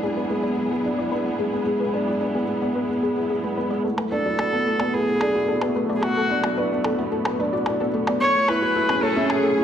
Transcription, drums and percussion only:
3.98 percussion blips
4.39 percussion blips
4.80 percussion blips
5.21 percussion blips
5.62 percussion blips
6.03 percussion blips
6.44 percussion blips
6.84 percussion blips
7.25 percussion blips
7.66 percussion blips
8.07 percussion blips
8.48 percussion blips
8.89 percussion blips
9.30 percussion blips

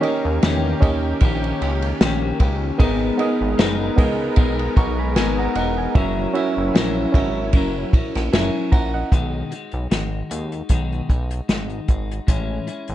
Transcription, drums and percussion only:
0.03 ride
0.43 snare, ride
0.82 kick, ride
1.21 kick, ride
1.44 ride
1.62 ride
1.82 ride
2.01 snare, ride
2.40 kick, ride
2.80 kick, ride
3.19 ride
3.59 snare, ride
3.98 kick, ride
4.36 kick, ride
4.59 ride
4.77 kick, ride
5.16 snare, ride
5.55 ride
5.95 kick, ride
6.35 ride
6.75 snare, ride
7.14 kick, ride
7.53 kick, ride
7.93 kick, ride
8.15 snare, ride
8.33 snare, ride
8.72 kick, ride
9.12 kick, closed hi-hat
9.52 closed hi-hat
9.72 closed hi-hat
9.91 snare, closed hi-hat
10.31 closed hi-hat
10.52 closed hi-hat
10.69 kick, closed hi-hat
10.92 closed hi-hat
11.10 kick, closed hi-hat
11.31 closed hi-hat
11.49 snare, closed hi-hat
11.70 closed hi-hat
11.88 kick, closed hi-hat
12.11 closed hi-hat
12.28 kick, closed hi-hat
12.67 closed hi-hat
12.88 closed hi-hat

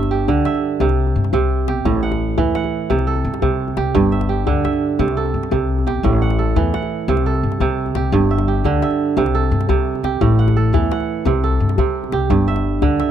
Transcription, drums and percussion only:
0.03 djembe slap, djembe tone
0.12 djembe slap
0.28 djembe slap, djembe tone, djembe bass
0.45 djembe slap
0.54 djembe tone
0.80 djembe tone, djembe bass
0.89 djembe slap
1.07 djembe tone
1.24 djembe slap
1.33 djembe slap, djembe tone, djembe bass
1.51 djembe slap
1.68 djembe slap
1.77 djembe slap
1.85 djembe tone, djembe bass
2.03 djembe slap
2.12 djembe slap, djembe tone
2.20 djembe slap
2.38 djembe slap, djembe tone, djembe bass
2.55 djembe slap
2.64 djembe tone
2.90 djembe tone, djembe bass
2.99 djembe slap
3.16 djembe slap, djembe tone
3.34 djembe slap
3.42 djembe slap, djembe tone, djembe bass
3.51 djembe slap
3.59 djembe slap
3.68 djembe tone
3.77 djembe slap
3.86 djembe slap
3.95 djembe tone, djembe bass
4.12 djembe slap
4.21 djembe slap, djembe tone
4.29 djembe slap
4.47 djembe slap, djembe tone, djembe bass
4.65 djembe slap
4.73 djembe tone
4.99 djembe tone, djembe bass
5.08 djembe slap
5.26 djembe tone
5.43 djembe slap
5.52 djembe slap, djembe tone, djembe bass
5.79 djembe tone
5.88 djembe slap
6.04 djembe tone, djembe bass
6.30 djembe slap, djembe tone
6.56 djembe slap, djembe tone, djembe bass
6.74 djembe slap
6.82 djembe tone
7.08 djembe tone, djembe bass
7.17 djembe slap
7.34 djembe tone
7.52 djembe slap
7.60 djembe slap, djembe tone, djembe bass
7.69 djembe slap
7.78 djembe slap
7.86 djembe tone
7.95 djembe slap
8.03 djembe slap
8.13 djembe tone, djembe bass
8.30 djembe slap
8.38 djembe slap, djembe tone
8.65 djembe slap, djembe tone, djembe bass
8.82 djembe slap
8.91 djembe tone
9.17 djembe tone, djembe bass
9.26 djembe slap
9.43 djembe slap, djembe tone
9.61 djembe slap
9.69 djembe slap, djembe tone, djembe bass
9.87 djembe slap
9.95 djembe tone
10.04 djembe slap
10.21 djembe tone, djembe bass
10.39 djembe slap
10.48 djembe slap, djembe tone
10.57 djembe slap
10.74 djembe slap, djembe tone, djembe bass
10.91 djembe slap
11.00 djembe tone
11.26 djembe tone, djembe bass
11.52 djembe slap, djembe tone
11.69 djembe slap
11.78 djembe slap, djembe tone, djembe bass
11.87 djembe slap
11.95 djembe slap
12.04 djembe tone
12.12 djembe slap
12.21 djembe slap
12.30 djembe tone, djembe bass
12.48 djembe slap
12.56 djembe slap, djembe tone
12.65 djembe slap
12.82 djembe slap, djembe tone, djembe bass
13.00 djembe slap

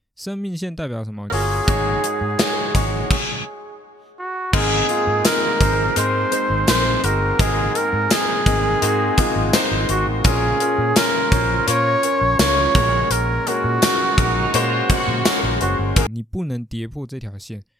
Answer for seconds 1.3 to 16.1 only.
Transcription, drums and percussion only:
1.32 open hi-hat
1.68 kick, closed hi-hat
2.04 closed hi-hat
2.39 snare, closed hi-hat
2.75 kick, closed hi-hat
3.11 kick, crash
4.53 kick, crash
4.89 closed hi-hat
5.25 snare, closed hi-hat, tambourine
5.61 kick, closed hi-hat
5.96 closed hi-hat
6.32 closed hi-hat
6.67 snare, closed hi-hat, tambourine
7.04 closed hi-hat
7.39 kick, closed hi-hat
7.75 closed hi-hat
8.10 snare, closed hi-hat, tambourine
8.46 kick, closed hi-hat
8.82 closed hi-hat
9.18 kick, closed hi-hat
9.53 snare, closed hi-hat, tambourine
9.89 closed hi-hat
10.24 kick, closed hi-hat
10.60 closed hi-hat
10.96 snare, closed hi-hat, tambourine
11.32 kick, closed hi-hat
11.68 closed hi-hat
12.03 closed hi-hat
12.39 snare, closed hi-hat, tambourine
12.75 kick, closed hi-hat
13.11 closed hi-hat
13.47 closed hi-hat
13.82 snare, closed hi-hat, tambourine
14.18 kick, closed hi-hat
14.54 closed hi-hat
14.90 kick, closed hi-hat
15.25 snare, closed hi-hat, tambourine
15.61 closed hi-hat
15.96 kick, closed hi-hat

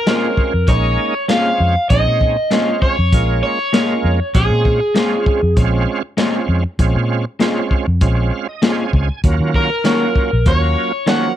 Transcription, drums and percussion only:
0.07 snare, closed hi-hat
0.37 kick
0.68 kick, closed hi-hat
1.29 snare, closed hi-hat
1.90 kick, closed hi-hat
2.21 kick
2.51 snare, closed hi-hat
2.82 kick
3.13 kick, closed hi-hat
3.74 snare, closed hi-hat
4.35 kick, closed hi-hat
4.65 kick
4.95 snare, closed hi-hat
5.26 kick
5.57 kick, closed hi-hat
6.18 snare, closed hi-hat
6.79 kick, closed hi-hat
7.40 snare, closed hi-hat
7.71 kick
8.01 kick, closed hi-hat
8.62 snare, closed hi-hat
8.93 kick
9.24 kick, closed hi-hat
9.54 kick
9.85 snare, closed hi-hat
10.16 kick
10.46 kick, closed hi-hat
11.07 snare, closed hi-hat

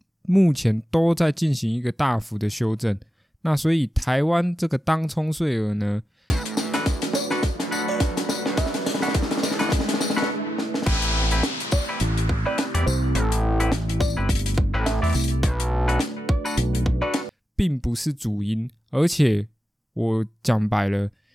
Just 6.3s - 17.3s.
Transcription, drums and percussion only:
6.33 tambourine
6.37 tambourine
6.41 tambourine
6.45 closed hi-hat, tambourine
6.48 tambourine
6.51 tambourine
6.54 tambourine
6.57 snare, tambourine
6.74 snare, closed hi-hat, tambourine
6.86 kick, snare, closed hi-hat, tambourine
7.02 snare, closed hi-hat, tambourine
7.13 snare, tambourine
7.30 snare, tambourine
7.43 kick, snare, closed hi-hat, tambourine
7.60 snare, closed hi-hat
7.72 tambourine
7.88 tambourine
8.00 kick, snare, closed hi-hat, tambourine
8.17 snare, closed hi-hat, tambourine
8.29 snare, tambourine
8.46 snare
8.57 kick, snare, closed hi-hat, tambourine
8.66 snare
8.74 snare, closed hi-hat
8.80 snare
8.86 snare, tambourine
8.89 snare
8.94 snare
9.00 snare
9.02 snare, closed hi-hat, tambourine
9.08 snare
9.14 kick, snare, closed hi-hat, tambourine
9.22 snare
9.31 snare, closed hi-hat, tambourine
9.37 snare
9.43 snare, tambourine
9.51 snare
9.59 snare, closed hi-hat, tambourine
9.69 snare
9.72 kick, snare, closed hi-hat, tambourine
9.79 snare
9.88 snare, closed hi-hat, tambourine
9.94 snare
10.00 snare, tambourine
10.10 snare
10.17 snare, tambourine
10.22 snare
10.58 snare
10.74 snare
10.82 snare
10.86 kick, closed hi-hat, crash
10.92 snare
11.02 closed hi-hat
11.31 closed hi-hat
11.43 snare, closed hi-hat
11.60 closed hi-hat
11.71 kick, tambourine
12.00 closed hi-hat
12.18 closed hi-hat
12.29 kick
12.58 snare, closed hi-hat
12.75 snare, closed hi-hat
12.87 tambourine
13.15 closed hi-hat
13.32 closed hi-hat
13.60 closed hi-hat
13.72 snare, closed hi-hat
13.89 closed hi-hat
14.01 kick, snare, tambourine
14.29 kick, closed hi-hat
14.35 closed hi-hat
14.39 closed hi-hat
14.46 closed hi-hat
14.49 closed hi-hat
14.54 kick, closed hi-hat
14.86 snare, closed hi-hat
15.04 closed hi-hat
15.07 closed hi-hat
15.10 closed hi-hat
15.13 closed hi-hat, tambourine
15.15 closed hi-hat
15.19 closed hi-hat
15.24 closed hi-hat
15.28 closed hi-hat
15.43 kick, closed hi-hat
15.60 closed hi-hat
15.89 closed hi-hat
15.99 snare, closed hi-hat
16.29 kick
16.45 tambourine
16.57 closed hi-hat
16.75 closed hi-hat
16.86 kick
17.14 snare, closed hi-hat

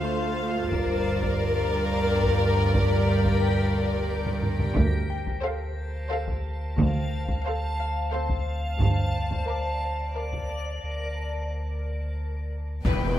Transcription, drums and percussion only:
0.72 taiko
1.22 taiko
2.23 taiko
2.74 taiko
3.25 taiko
4.26 taiko low-mid
4.43 taiko low-mid
4.59 taiko low
4.76 taiko
5.27 taiko
6.27 taiko
6.78 taiko
7.28 taiko
8.29 taiko
8.80 taiko
9.31 taiko
10.33 taiko
12.85 taiko

